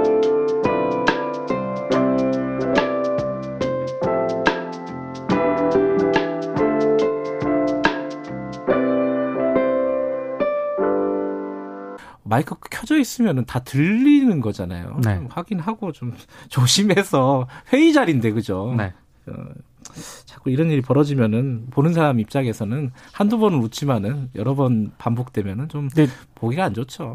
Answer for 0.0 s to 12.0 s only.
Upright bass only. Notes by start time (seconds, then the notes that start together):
Already playing: D2
0.49 muted upright bass stroke
0.66 B1
1.51 C2
1.93 C2
3.04 muted upright bass stroke
3.19 C2
3.61 F1
3.88 muted upright bass stroke
4.04 A1
4.88 F1
5.31 E1
6.41 muted upright bass stroke
6.57 D2
7.26 muted upright bass stroke
7.42 B1
8.27 C2